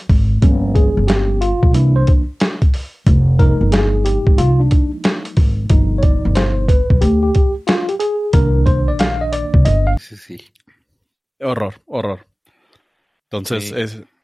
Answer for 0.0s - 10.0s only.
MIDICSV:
0, 0, Header, 1, 4, 480
1, 0, Start_track
1, 0, Key_signature, -3, "minor"
1, 0, Tempo, 659341
1, 309, Time_signature, 4, 2, 24, 8
1, 7262, End_track
2, 0, Start_track
2, 0, Title_t, "Tine electric piano"
2, 0, Program_c, 0, 4
2, 303, Note_on_c, 0, 53, 53
2, 307, Note_on_c, 0, 58, 55
2, 312, Note_on_c, 0, 61, 63
2, 545, Note_on_c, 0, 68, 73
2, 783, Note_on_c, 0, 67, 80
2, 795, Note_off_c, 0, 68, 0
2, 997, Note_off_c, 0, 53, 0
2, 999, Note_off_c, 0, 58, 0
2, 1002, Note_off_c, 0, 61, 0
2, 1025, Note_on_c, 0, 65, 86
2, 1034, Note_off_c, 0, 67, 0
2, 1250, Note_off_c, 0, 65, 0
2, 1263, Note_on_c, 0, 52, 53
2, 1268, Note_on_c, 0, 58, 51
2, 1271, Note_on_c, 0, 64, 84
2, 1272, Note_on_c, 0, 62, 60
2, 1416, Note_off_c, 0, 64, 0
2, 1425, Note_on_c, 0, 72, 83
2, 1534, Note_off_c, 0, 72, 0
2, 1613, Note_off_c, 0, 52, 0
2, 1616, Note_off_c, 0, 58, 0
2, 1618, Note_off_c, 0, 62, 0
2, 2466, Note_on_c, 0, 53, 55
2, 2467, Note_on_c, 0, 56, 47
2, 2469, Note_on_c, 0, 70, 97
2, 2470, Note_on_c, 0, 58, 42
2, 2473, Note_on_c, 0, 63, 55
2, 2709, Note_on_c, 0, 68, 81
2, 2716, Note_off_c, 0, 70, 0
2, 2932, Note_off_c, 0, 68, 0
2, 2946, Note_on_c, 0, 67, 82
2, 3189, Note_on_c, 0, 65, 90
2, 3195, Note_off_c, 0, 67, 0
2, 3346, Note_on_c, 0, 62, 67
2, 3351, Note_off_c, 0, 65, 0
2, 3569, Note_off_c, 0, 62, 0
2, 4119, Note_off_c, 0, 53, 0
2, 4119, Note_off_c, 0, 56, 0
2, 4121, Note_off_c, 0, 58, 0
2, 4122, Note_off_c, 0, 63, 0
2, 4145, Note_on_c, 0, 53, 55
2, 4148, Note_on_c, 0, 47, 51
2, 4153, Note_on_c, 0, 63, 64
2, 4355, Note_on_c, 0, 73, 60
2, 4386, Note_on_c, 0, 74, 76
2, 4390, Note_off_c, 0, 73, 0
2, 4625, Note_on_c, 0, 72, 74
2, 4635, Note_off_c, 0, 74, 0
2, 4838, Note_off_c, 0, 53, 0
2, 4840, Note_off_c, 0, 47, 0
2, 4842, Note_off_c, 0, 63, 0
2, 4865, Note_on_c, 0, 71, 78
2, 4875, Note_off_c, 0, 72, 0
2, 5104, Note_on_c, 0, 67, 84
2, 5115, Note_off_c, 0, 71, 0
2, 5252, Note_off_c, 0, 67, 0
2, 5262, Note_on_c, 0, 67, 71
2, 5487, Note_off_c, 0, 67, 0
2, 5584, Note_on_c, 0, 65, 81
2, 5732, Note_off_c, 0, 65, 0
2, 5741, Note_on_c, 0, 67, 73
2, 5780, Note_off_c, 0, 67, 0
2, 5821, Note_on_c, 0, 68, 85
2, 6048, Note_off_c, 0, 68, 0
2, 6065, Note_on_c, 0, 51, 52
2, 6067, Note_on_c, 0, 70, 103
2, 6070, Note_on_c, 0, 58, 54
2, 6075, Note_on_c, 0, 62, 59
2, 6291, Note_off_c, 0, 70, 0
2, 6303, Note_on_c, 0, 72, 86
2, 6465, Note_on_c, 0, 74, 89
2, 6468, Note_off_c, 0, 72, 0
2, 6551, Note_off_c, 0, 74, 0
2, 6551, Note_on_c, 0, 77, 86
2, 6707, Note_on_c, 0, 75, 90
2, 6712, Note_off_c, 0, 77, 0
2, 6784, Note_off_c, 0, 75, 0
2, 6789, Note_on_c, 0, 74, 98
2, 7026, Note_on_c, 0, 75, 98
2, 7036, Note_off_c, 0, 74, 0
2, 7173, Note_off_c, 0, 75, 0
2, 7185, Note_on_c, 0, 77, 91
2, 7222, Note_off_c, 0, 77, 0
2, 7262, Note_off_c, 0, 51, 0
2, 7262, Note_off_c, 0, 58, 0
2, 7262, Note_off_c, 0, 62, 0
2, 7262, End_track
3, 0, Start_track
3, 0, Title_t, "Upright bass"
3, 0, Program_c, 1, 32
3, 68, Note_on_c, 1, 32, 86
3, 266, Note_off_c, 1, 32, 0
3, 308, Note_on_c, 1, 31, 94
3, 634, Note_off_c, 1, 31, 0
3, 706, Note_on_c, 1, 31, 88
3, 1100, Note_off_c, 1, 31, 0
3, 1186, Note_on_c, 1, 34, 81
3, 1267, Note_off_c, 1, 34, 0
3, 1267, Note_on_c, 1, 36, 103
3, 1465, Note_off_c, 1, 36, 0
3, 2232, Note_on_c, 1, 29, 106
3, 2556, Note_off_c, 1, 29, 0
3, 2627, Note_on_c, 1, 31, 94
3, 3020, Note_off_c, 1, 31, 0
3, 3106, Note_on_c, 1, 32, 69
3, 3175, Note_off_c, 1, 32, 0
3, 3190, Note_on_c, 1, 36, 90
3, 3387, Note_off_c, 1, 36, 0
3, 3911, Note_on_c, 1, 32, 85
3, 4107, Note_off_c, 1, 32, 0
3, 4151, Note_on_c, 1, 31, 91
3, 4476, Note_off_c, 1, 31, 0
3, 4550, Note_on_c, 1, 31, 91
3, 4942, Note_off_c, 1, 31, 0
3, 5025, Note_on_c, 1, 35, 80
3, 5094, Note_off_c, 1, 35, 0
3, 5110, Note_on_c, 1, 38, 97
3, 5307, Note_off_c, 1, 38, 0
3, 6069, Note_on_c, 1, 36, 90
3, 6470, Note_off_c, 1, 36, 0
3, 6470, Note_on_c, 1, 34, 99
3, 6862, Note_off_c, 1, 34, 0
3, 6944, Note_on_c, 1, 36, 81
3, 7013, Note_off_c, 1, 36, 0
3, 7033, Note_on_c, 1, 31, 90
3, 7228, Note_off_c, 1, 31, 0
3, 7262, End_track
4, 0, Start_track
4, 0, Title_t, "Drums"
4, 69, Note_on_c, 9, 36, 96
4, 69, Note_on_c, 9, 46, 48
4, 142, Note_off_c, 9, 36, 0
4, 142, Note_off_c, 9, 46, 0
4, 308, Note_on_c, 9, 42, 101
4, 309, Note_on_c, 9, 36, 121
4, 381, Note_off_c, 9, 42, 0
4, 382, Note_off_c, 9, 36, 0
4, 549, Note_on_c, 9, 36, 82
4, 550, Note_on_c, 9, 42, 60
4, 622, Note_off_c, 9, 36, 0
4, 623, Note_off_c, 9, 42, 0
4, 788, Note_on_c, 9, 42, 75
4, 798, Note_on_c, 9, 38, 91
4, 860, Note_off_c, 9, 42, 0
4, 871, Note_off_c, 9, 38, 0
4, 1031, Note_on_c, 9, 42, 81
4, 1104, Note_off_c, 9, 42, 0
4, 1185, Note_on_c, 9, 36, 94
4, 1257, Note_off_c, 9, 36, 0
4, 1269, Note_on_c, 9, 42, 91
4, 1342, Note_off_c, 9, 42, 0
4, 1508, Note_on_c, 9, 42, 58
4, 1516, Note_on_c, 9, 36, 84
4, 1581, Note_off_c, 9, 42, 0
4, 1589, Note_off_c, 9, 36, 0
4, 1749, Note_on_c, 9, 42, 76
4, 1757, Note_on_c, 9, 38, 114
4, 1822, Note_off_c, 9, 42, 0
4, 1830, Note_off_c, 9, 38, 0
4, 1905, Note_on_c, 9, 42, 50
4, 1906, Note_on_c, 9, 36, 102
4, 1978, Note_off_c, 9, 42, 0
4, 1979, Note_off_c, 9, 36, 0
4, 1992, Note_on_c, 9, 46, 49
4, 2065, Note_off_c, 9, 46, 0
4, 2232, Note_on_c, 9, 36, 121
4, 2232, Note_on_c, 9, 42, 96
4, 2304, Note_off_c, 9, 36, 0
4, 2304, Note_off_c, 9, 42, 0
4, 2471, Note_on_c, 9, 36, 76
4, 2472, Note_on_c, 9, 42, 56
4, 2544, Note_off_c, 9, 36, 0
4, 2545, Note_off_c, 9, 42, 0
4, 2709, Note_on_c, 9, 42, 87
4, 2720, Note_on_c, 9, 38, 99
4, 2782, Note_off_c, 9, 42, 0
4, 2792, Note_off_c, 9, 38, 0
4, 2953, Note_on_c, 9, 42, 88
4, 3026, Note_off_c, 9, 42, 0
4, 3106, Note_on_c, 9, 36, 101
4, 3179, Note_off_c, 9, 36, 0
4, 3191, Note_on_c, 9, 42, 105
4, 3263, Note_off_c, 9, 42, 0
4, 3429, Note_on_c, 9, 42, 63
4, 3437, Note_on_c, 9, 36, 77
4, 3502, Note_off_c, 9, 42, 0
4, 3510, Note_off_c, 9, 36, 0
4, 3668, Note_on_c, 9, 42, 86
4, 3677, Note_on_c, 9, 38, 118
4, 3741, Note_off_c, 9, 42, 0
4, 3749, Note_off_c, 9, 38, 0
4, 3823, Note_on_c, 9, 42, 50
4, 3896, Note_off_c, 9, 42, 0
4, 3907, Note_on_c, 9, 46, 58
4, 3909, Note_on_c, 9, 36, 91
4, 3980, Note_off_c, 9, 46, 0
4, 3982, Note_off_c, 9, 36, 0
4, 4146, Note_on_c, 9, 42, 100
4, 4150, Note_on_c, 9, 36, 127
4, 4219, Note_off_c, 9, 42, 0
4, 4223, Note_off_c, 9, 36, 0
4, 4387, Note_on_c, 9, 42, 60
4, 4389, Note_on_c, 9, 36, 77
4, 4460, Note_off_c, 9, 42, 0
4, 4462, Note_off_c, 9, 36, 0
4, 4625, Note_on_c, 9, 42, 75
4, 4636, Note_on_c, 9, 38, 86
4, 4698, Note_off_c, 9, 42, 0
4, 4708, Note_off_c, 9, 38, 0
4, 4867, Note_on_c, 9, 36, 100
4, 4871, Note_on_c, 9, 42, 91
4, 4939, Note_off_c, 9, 36, 0
4, 4944, Note_off_c, 9, 42, 0
4, 5025, Note_on_c, 9, 36, 93
4, 5098, Note_off_c, 9, 36, 0
4, 5108, Note_on_c, 9, 42, 92
4, 5181, Note_off_c, 9, 42, 0
4, 5348, Note_on_c, 9, 42, 65
4, 5356, Note_on_c, 9, 36, 75
4, 5421, Note_off_c, 9, 42, 0
4, 5429, Note_off_c, 9, 36, 0
4, 5589, Note_on_c, 9, 42, 77
4, 5597, Note_on_c, 9, 38, 105
4, 5662, Note_off_c, 9, 42, 0
4, 5670, Note_off_c, 9, 38, 0
4, 5742, Note_on_c, 9, 42, 47
4, 5815, Note_off_c, 9, 42, 0
4, 5827, Note_on_c, 9, 42, 80
4, 5900, Note_off_c, 9, 42, 0
4, 6066, Note_on_c, 9, 42, 109
4, 6069, Note_on_c, 9, 36, 124
4, 6139, Note_off_c, 9, 42, 0
4, 6142, Note_off_c, 9, 36, 0
4, 6309, Note_on_c, 9, 36, 78
4, 6309, Note_on_c, 9, 42, 56
4, 6382, Note_off_c, 9, 36, 0
4, 6382, Note_off_c, 9, 42, 0
4, 6546, Note_on_c, 9, 42, 88
4, 6556, Note_on_c, 9, 38, 92
4, 6619, Note_off_c, 9, 42, 0
4, 6629, Note_off_c, 9, 38, 0
4, 6791, Note_on_c, 9, 42, 88
4, 6863, Note_off_c, 9, 42, 0
4, 6945, Note_on_c, 9, 36, 97
4, 7017, Note_off_c, 9, 36, 0
4, 7029, Note_on_c, 9, 42, 97
4, 7102, Note_off_c, 9, 42, 0
4, 7262, End_track
0, 0, End_of_file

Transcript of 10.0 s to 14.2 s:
sí, sí. Horror, horror. Entonces, Sí. es-